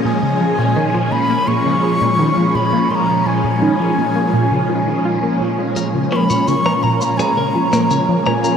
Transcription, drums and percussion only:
5.76 shaker
6.12 percussion blips
6.30 shaker
6.48 shaker
6.66 percussion blips
7.01 shaker
7.19 percussion blips, shaker
7.73 percussion blips, shaker
7.91 shaker
8.26 percussion blips
8.44 shaker

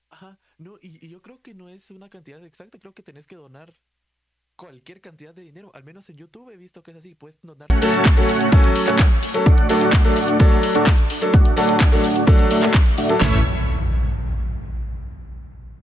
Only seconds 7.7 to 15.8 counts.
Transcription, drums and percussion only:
7.70 closed hi-hat
7.82 open hi-hat, shaker
7.94 closed hi-hat, shaker
8.05 kick, clap, closed hi-hat, shaker
8.17 closed hi-hat
8.29 open hi-hat, shaker
8.41 closed hi-hat, shaker
8.52 kick, closed hi-hat, shaker
8.64 closed hi-hat
8.76 open hi-hat, shaker
8.87 clap, closed hi-hat, shaker
8.99 kick, clap, closed hi-hat, shaker
9.11 closed hi-hat
9.23 open hi-hat, shaker
9.34 closed hi-hat, shaker
9.46 kick, closed hi-hat, shaker
9.58 closed hi-hat
9.69 open hi-hat, shaker
9.81 closed hi-hat, shaker
9.93 kick, clap, closed hi-hat, shaker
10.05 closed hi-hat
10.16 open hi-hat, shaker
10.28 closed hi-hat, shaker
10.40 kick, closed hi-hat, shaker
10.51 closed hi-hat
10.63 open hi-hat, shaker
10.75 closed hi-hat, shaker
10.87 kick, clap, open hi-hat, shaker
10.98 closed hi-hat
11.10 open hi-hat, shaker
11.22 closed hi-hat, shaker
11.34 kick, closed hi-hat, shaker
11.45 closed hi-hat
11.57 open hi-hat, shaker
11.69 closed hi-hat, shaker
11.80 kick, clap, closed hi-hat, shaker
11.92 open hi-hat
12.04 open hi-hat, shaker
12.16 closed hi-hat, shaker
12.27 kick, closed hi-hat, shaker
12.39 closed hi-hat
12.51 open hi-hat, shaker
12.63 clap, closed hi-hat, shaker
12.74 kick, clap, closed hi-hat, shaker
12.86 closed hi-hat
12.98 open hi-hat, shaker
13.09 closed hi-hat, shaker
13.21 snare, clap, floor tom

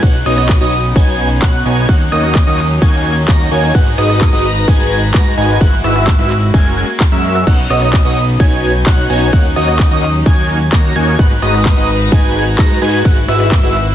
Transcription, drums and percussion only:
0.03 kick, closed hi-hat, ride, shaker
0.14 closed hi-hat
0.26 cross-stick, open hi-hat, shaker
0.38 cross-stick, closed hi-hat, shaker
0.49 kick, clap, closed hi-hat, ride, shaker
0.61 closed hi-hat
0.73 open hi-hat, shaker
0.84 closed hi-hat, shaker
0.96 kick, closed hi-hat, ride, shaker
1.07 closed hi-hat
1.19 open hi-hat, shaker
1.31 closed hi-hat, shaker
1.42 kick, clap, closed hi-hat, ride, shaker
1.54 closed hi-hat
1.66 open hi-hat, shaker
1.77 closed hi-hat, shaker
1.89 kick, closed hi-hat, ride, shaker
2.00 closed hi-hat
2.12 cross-stick, open hi-hat, shaker
2.24 cross-stick, closed hi-hat, shaker
2.35 kick, clap, closed hi-hat, ride, shaker
2.47 closed hi-hat
2.58 clap, open hi-hat, shaker
2.70 closed hi-hat, shaker
2.82 kick, closed hi-hat, ride, shaker
2.93 closed hi-hat
3.05 open hi-hat, shaker
3.17 closed hi-hat, shaker
3.28 kick, clap, closed hi-hat, ride, shaker
3.40 closed hi-hat
3.52 open hi-hat, shaker
3.63 cross-stick, closed hi-hat, shaker
3.75 kick, closed hi-hat, ride, shaker
3.86 closed hi-hat
3.98 cross-stick, open hi-hat, shaker
4.10 cross-stick, closed hi-hat, shaker
4.21 kick, clap, closed hi-hat, ride, shaker
4.33 closed hi-hat
4.45 open hi-hat, shaker
4.56 closed hi-hat, shaker
4.68 kick, closed hi-hat, ride, shaker
4.79 closed hi-hat
4.91 open hi-hat, shaker
5.03 closed hi-hat, shaker
5.14 kick, clap, closed hi-hat, ride, shaker
5.26 closed hi-hat
5.38 open hi-hat, shaker
5.49 closed hi-hat, shaker
5.61 kick, closed hi-hat, ride, shaker
5.73 closed hi-hat
5.84 cross-stick, open hi-hat, shaker
5.96 cross-stick, closed hi-hat, shaker
6.07 kick, clap, closed hi-hat, ride, shaker
6.19 closed hi-hat, shaker
6.31 clap, open hi-hat, shaker
6.42 closed hi-hat, shaker
6.54 kick, closed hi-hat, ride, shaker
6.66 open hi-hat, shaker
6.77 open hi-hat, shaker
6.89 closed hi-hat, shaker
7.00 kick, clap, closed hi-hat, ride, shaker
7.12 closed hi-hat, shaker
7.24 open hi-hat, shaker
7.35 cross-stick, closed hi-hat, shaker
7.47 kick, closed hi-hat, crash, ride, shaker
7.59 closed hi-hat, shaker
7.70 cross-stick, open hi-hat, shaker
7.82 cross-stick, closed hi-hat, shaker
7.93 kick, clap, closed hi-hat, ride, shaker
8.05 closed hi-hat, shaker
8.17 open hi-hat, shaker
8.28 closed hi-hat, shaker
8.40 kick, closed hi-hat, ride, shaker
8.52 closed hi-hat, shaker
8.63 open hi-hat, shaker
8.75 closed hi-hat, shaker
8.86 kick, clap, closed hi-hat, ride, shaker
8.98 closed hi-hat, shaker
9.10 open hi-hat, shaker
9.21 closed hi-hat, shaker
9.33 kick, closed hi-hat, ride, shaker
9.45 closed hi-hat, shaker
9.56 cross-stick, open hi-hat, shaker
9.68 cross-stick, closed hi-hat, shaker
9.79 kick, clap, closed hi-hat, ride, shaker
9.91 closed hi-hat, shaker
10.03 clap, open hi-hat, shaker
10.14 closed hi-hat, shaker
10.26 kick, closed hi-hat, ride, shaker
10.38 closed hi-hat, shaker
10.49 open hi-hat, shaker
10.61 closed hi-hat, shaker
10.72 kick, clap, closed hi-hat, ride, shaker
10.84 closed hi-hat, shaker
10.96 open hi-hat, shaker
11.07 cross-stick, closed hi-hat, shaker
11.19 kick, closed hi-hat, ride, shaker
11.31 closed hi-hat, shaker
11.42 cross-stick, open hi-hat, shaker
11.54 cross-stick, closed hi-hat, shaker
11.66 kick, clap, closed hi-hat, ride, shaker
11.77 closed hi-hat, shaker
11.89 open hi-hat, shaker
12.00 closed hi-hat, shaker
12.12 kick, closed hi-hat, ride, shaker
12.24 closed hi-hat, shaker
12.35 open hi-hat, shaker
12.47 closed hi-hat, shaker
12.59 kick, clap, closed hi-hat, ride, shaker
12.70 closed hi-hat, shaker
12.82 open hi-hat, shaker
12.93 closed hi-hat, shaker
13.05 kick, closed hi-hat, ride, shaker
13.17 closed hi-hat, shaker
13.28 cross-stick, open hi-hat, shaker
13.40 cross-stick, shaker
13.52 kick, clap, closed hi-hat, ride, shaker
13.63 closed hi-hat, shaker
13.75 clap, open hi-hat, shaker
13.87 shaker

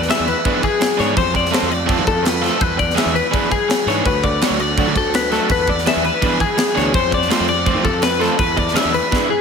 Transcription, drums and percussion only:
0.02 snare
0.10 snare, crash
0.28 crash
0.45 kick, crash
0.63 kick, crash
0.81 snare, crash
0.99 snare, crash
1.17 kick, crash
1.35 kick, crash
1.45 snare
1.53 snare, crash
1.71 crash
1.89 kick, crash
2.07 kick, crash
2.25 snare, crash
2.44 snare, crash
2.61 kick, crash
2.79 kick, crash
2.90 snare
2.97 snare, crash
3.16 crash
3.34 kick, crash
3.52 kick, crash
3.70 snare, crash
3.88 snare, crash
4.05 kick, crash
4.24 kick, crash
4.41 snare, crash
4.59 crash
4.78 kick, crash
4.96 kick, crash
5.14 snare, crash
5.32 snare, crash
5.49 kick, crash
5.67 kick, crash
5.78 snare
5.86 snare, crash
6.04 crash
6.22 kick, crash
6.40 kick, crash
6.58 snare, crash
6.77 snare, crash
6.94 kick, crash
7.12 kick, crash
7.22 snare
7.30 snare, crash
7.48 crash
7.66 kick, crash
7.84 kick, crash
8.02 snare, crash
8.21 snare, crash
8.39 kick, crash
8.57 kick, crash
8.68 snare
8.75 snare, crash
8.94 crash
9.12 kick, snare

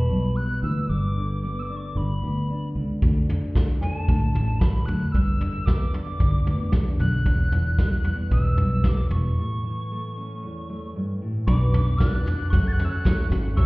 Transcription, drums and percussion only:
3.02 kick, floor tom
3.29 floor tom
3.55 kick, snare, floor tom
3.82 floor tom
4.08 kick, floor tom
4.35 floor tom
4.61 kick, snare, floor tom
4.88 floor tom
5.15 kick, floor tom
5.41 floor tom
5.67 kick, snare, floor tom
5.94 floor tom
6.20 kick, floor tom
6.47 floor tom
6.72 kick, snare, floor tom
7.00 floor tom
7.26 kick, floor tom
7.52 floor tom
7.79 kick, snare, floor tom
8.04 floor tom
8.31 kick, floor tom
8.57 floor tom
8.84 kick, snare, floor tom
9.10 floor tom
11.47 kick, floor tom
11.74 floor tom
12.00 kick, snare, floor tom, tambourine
12.26 floor tom, tambourine
12.53 kick, floor tom, tambourine
12.79 floor tom, tambourine
13.05 kick, snare, floor tom, tambourine
13.31 floor tom, tambourine
13.57 kick, floor tom

